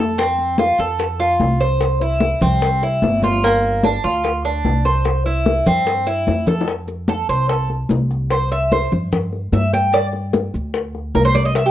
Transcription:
0.00 0.73 F2 medium
0.00 0.17 A4 medium
0.18 0.58 C4 medium
0.18 high bongo medium
0.18 high conga soft
0.18 maracas medium
0.38 high conga soft
0.38 maracas soft
0.58 0.79 F4 medium
0.58 high bongo medium
0.58 high conga loud
0.58 maracas soft
0.78 1.36 F2 medium
0.78 1.19 A4 medium
0.78 high bongo soft
0.78 high conga soft
0.78 maracas medium
0.99 high bongo medium
0.99 high conga soft
0.99 maracas medium
1.19 1.59 F4 medium
1.19 high bongo soft
1.19 high conga soft
1.19 maracas soft
1.40 2.35 C2 medium
1.40 high bongo soft
1.40 low bongo medium
1.40 high conga medium
1.40 maracas soft
1.60 2.00 C5 medium
1.60 high bongo soft
1.60 high conga soft
1.60 maracas medium
1.80 high bongo medium
1.80 high conga soft
1.80 maracas medium
2.01 2.41 E4 medium
2.01 high conga soft
2.01 maracas soft
2.20 high bongo medium
2.20 high conga loud
2.20 maracas soft
2.41 2.98 C2 medium
2.41 2.81 C4 medium
2.41 high bongo soft
2.41 high conga soft
2.41 low conga medium
2.41 maracas medium
2.61 high bongo medium
2.61 high conga soft
2.61 maracas medium
2.82 3.22 E4 medium
2.82 high bongo soft
2.82 high conga soft
2.82 maracas soft
3.02 3.98 G1 loud
3.02 high bongo soft
3.02 low bongo medium
3.02 high conga medium
3.02 maracas soft
3.22 3.43 F4 medium
3.22 high bongo soft
3.22 high conga medium
3.22 maracas medium
3.43 3.83 A#3 medium
3.43 high bongo medium
3.43 high conga soft
3.43 maracas medium
3.64 high conga soft
3.64 maracas soft
3.83 4.04 D4 medium
3.83 high bongo medium
3.83 high conga medium
3.83 maracas soft
4.04 4.61 D2 loud
4.04 4.43 F4 medium
4.04 high bongo soft
4.04 high conga soft
4.04 maracas medium
4.24 high bongo medium
4.24 high conga soft
4.24 maracas medium
4.45 4.84 D4 medium
4.45 high bongo soft
4.45 high conga soft
4.45 maracas soft
4.65 5.60 C2 medium
4.65 high bongo soft
4.65 low bongo medium
4.65 high conga medium
4.65 maracas soft
4.85 5.25 C5 medium
4.85 high bongo soft
4.85 high conga soft
4.85 maracas medium
5.05 high bongo medium
5.05 high conga soft
5.05 maracas medium
5.25 5.65 E4 medium
5.25 high conga soft
5.25 maracas soft
5.45 high bongo medium
5.45 high conga loud
5.45 maracas soft
5.66 6.23 G2 medium
5.66 6.06 C4 medium
5.66 high bongo soft
5.66 high conga soft
5.66 low conga medium
5.66 maracas medium
5.86 high bongo medium
5.86 high conga soft
5.86 maracas medium
6.07 6.46 E4 medium
6.07 high bongo soft
6.07 high conga soft
6.07 maracas soft
6.27 7.23 F2 medium
6.27 high bongo soft
6.27 low bongo medium
6.27 high conga medium
6.27 maracas soft
6.47 6.67 A4 medium
6.47 high bongo medium
6.47 low conga medium
6.47 maracas medium
6.61 low bongo loud
6.68 high bongo medium
6.68 high conga soft
6.68 maracas medium
6.88 high bongo soft
6.88 high conga soft
6.88 maracas medium
7.08 7.29 A4 medium
7.08 high bongo medium
7.08 high conga medium
7.08 maracas medium
7.29 7.86 C2 medium
7.29 7.49 C5 medium
7.29 high conga soft
7.29 maracas soft
7.49 7.69 A4 medium
7.49 high bongo medium
7.49 high conga soft
7.49 maracas medium
7.69 high bongo soft
7.69 high conga soft
7.89 8.85 C2 medium
7.89 high bongo soft
7.89 low bongo medium
7.89 high conga medium
7.89 maracas medium
8.11 high bongo soft
8.11 maracas soft
8.30 8.51 C5 medium
8.30 high bongo medium
8.30 high conga soft
8.30 maracas medium
8.51 8.71 E5 medium
8.51 high bongo soft
8.51 high conga soft
8.51 maracas medium
8.71 8.91 C5 medium
8.71 high bongo medium
8.71 high conga medium
8.71 maracas medium
8.92 9.49 G2 medium
8.92 high conga soft
8.92 low conga medium
8.92 maracas soft
9.12 high bongo medium
9.12 high conga soft
9.12 low conga medium
9.12 maracas medium
9.33 high bongo soft
9.33 high conga soft
9.52 10.48 G2 medium
9.52 9.73 E5 medium
9.52 high bongo soft
9.52 low bongo medium
9.52 high conga medium
9.52 maracas medium
9.73 9.93 G5 loud
9.73 high bongo soft
9.73 high conga medium
9.73 maracas soft
9.93 10.06 D5 medium
9.93 high bongo medium
9.93 high conga soft
9.93 maracas medium
10.13 high bongo soft
10.13 high conga soft
10.33 high bongo medium
10.33 high conga medium
10.33 maracas medium
10.54 11.11 D2 medium
10.54 high conga soft
10.54 maracas soft
10.74 high bongo medium
10.74 high conga soft
10.74 maracas medium
10.95 high bongo soft
10.95 high conga soft
11.15 11.70 C2 medium
11.15 11.24 A#4 medium
11.15 high bongo soft
11.15 low bongo medium
11.15 high conga medium
11.15 maracas medium
11.25 11.35 C5 medium
11.35 11.45 D5 loud
11.35 high bongo soft
11.35 high conga medium
11.35 maracas soft
11.45 11.55 D#5 medium
11.55 11.66 E5 medium
11.55 high bongo medium
11.55 high conga soft
11.55 maracas medium
11.66 11.70 G4 medium

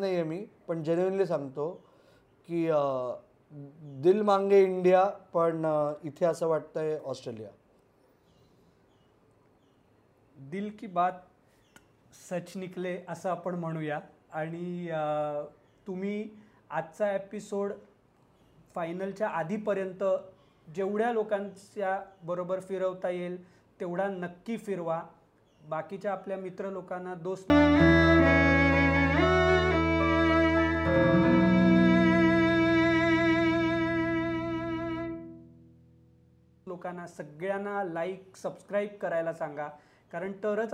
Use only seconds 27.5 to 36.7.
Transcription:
27.50 27.78 E2 soft
27.50 27.79 D4 soft
27.50 27.82 G4 soft
27.50 28.24 B4 soft
27.50 27.82 F#5 soft
27.50 27.82 G5 soft
27.58 28.95 A5 soft
27.77 30.88 E2 soft
27.77 28.23 E4 soft
28.03 29.20 E5 soft
28.24 29.21 C#4 soft
28.24 28.71 B4 soft
28.48 28.88 C#5 soft
28.72 32.62 B4 soft
28.96 30.55 A5 soft
29.19 29.73 F#4 soft
29.19 29.72 E5 soft
29.47 30.89 A4 soft
29.71 30.82 E4 soft
29.71 30.28 E5 soft
30.00 30.47 D5 soft
30.29 34.19 E5 soft
30.57 30.89 A5 soft
30.83 35.00 E1 soft
30.83 34.98 E4 soft
30.94 35.09 B1 soft
31.03 35.18 E3 soft
31.13 35.28 F#3 soft
31.23 35.38 B3 soft
31.33 35.48 E4 soft

